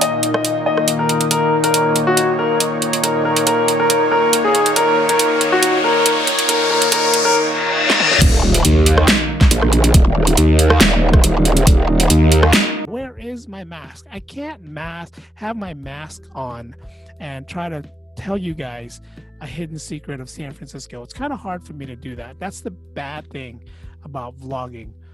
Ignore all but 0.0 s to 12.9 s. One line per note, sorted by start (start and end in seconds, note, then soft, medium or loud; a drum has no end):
0.00 8.18 A#2 medium
0.00 8.18 D#3 medium
0.00 8.18 A#3 medium
0.00 8.18 D#4 medium
0.00 1.27 D#5 medium
0.00 0.24 D#5 medium
0.00 closed hi-hat medium
0.23 closed hi-hat medium
0.34 0.57 D#5 medium
0.34 cross-stick medium
0.45 closed hi-hat medium
0.66 0.89 D#5 medium
0.77 cross-stick soft
0.88 closed hi-hat medium
0.99 1.22 A#4 medium
1.09 closed hi-hat medium
1.21 closed hi-hat medium
1.31 1.54 A#4 loud
1.31 8.18 C#5 medium
1.31 closed hi-hat medium
1.31 riser medium
1.64 1.94 A#4 medium
1.64 closed hi-hat soft
1.74 closed hi-hat medium
1.96 closed hi-hat medium
2.07 2.30 F#4 loud
2.17 closed hi-hat medium
2.39 2.62 A#4 medium
2.60 closed hi-hat medium
2.82 closed hi-hat soft
2.93 closed hi-hat soft
3.04 3.19 A#4 medium
3.04 closed hi-hat medium
3.25 3.41 A#4 medium
3.36 closed hi-hat medium
3.47 3.70 A#4 loud
3.47 closed hi-hat medium
3.68 closed hi-hat medium
3.80 4.02 A#4 loud
3.90 closed hi-hat medium
4.11 4.34 A#4 loud
4.33 closed hi-hat medium
4.44 4.67 G#4 medium
4.55 closed hi-hat soft
4.66 closed hi-hat soft
4.76 4.99 A#4 loud
4.76 closed hi-hat medium
5.09 5.39 A#4 medium
5.09 closed hi-hat medium
5.19 closed hi-hat medium
5.41 closed hi-hat medium
5.52 5.75 F#4 loud
5.63 closed hi-hat medium
5.84 6.07 A#4 loud
6.06 closed hi-hat medium
6.27 closed hi-hat medium
6.39 closed hi-hat soft
6.49 6.64 A#4 medium
6.49 closed hi-hat medium
6.70 6.86 A#4 medium
6.82 closed hi-hat medium
6.92 7.15 A#4 medium
6.92 closed hi-hat medium
7.14 closed hi-hat medium
7.25 7.35 A#4 loud
7.35 reverse cymbal medium
7.90 snare medium
8.00 mid tom medium
8.11 mid tom medium
8.22 8.63 D#1 loud
8.22 12.85 D#3 medium
8.22 12.85 A#3 medium
8.22 12.85 D#4 medium
8.22 kick loud
8.22 closed hi-hat medium
8.22 crash loud
8.22 impact medium
8.54 closed hi-hat medium
8.65 9.06 D#2 loud
8.65 closed hi-hat medium
8.86 closed hi-hat medium
8.98 cross-stick medium
9.08 snare loud
9.08 closed hi-hat medium
9.41 kick loud
9.41 snare soft
9.51 9.93 A#1 medium
9.51 closed hi-hat medium
9.62 cross-stick medium
9.73 closed hi-hat medium
9.84 closed hi-hat medium
9.94 10.36 D#1 medium
9.94 kick loud
9.94 closed hi-hat medium
10.27 closed hi-hat medium
10.37 10.79 D#2 loud
10.37 closed hi-hat medium
10.59 closed hi-hat medium
10.70 cross-stick medium
10.81 11.65 D#1 loud
10.81 snare loud
10.81 closed hi-hat medium
11.13 kick loud
11.13 cross-stick medium
11.24 closed hi-hat medium
11.45 closed hi-hat medium
11.57 closed hi-hat medium
11.67 12.08 D#1 loud
11.67 kick loud
11.67 closed hi-hat medium
12.00 closed hi-hat medium
12.10 12.52 D#2 loud
12.10 closed hi-hat medium
12.32 closed hi-hat medium
12.43 cross-stick medium
12.53 snare loud
12.53 closed hi-hat medium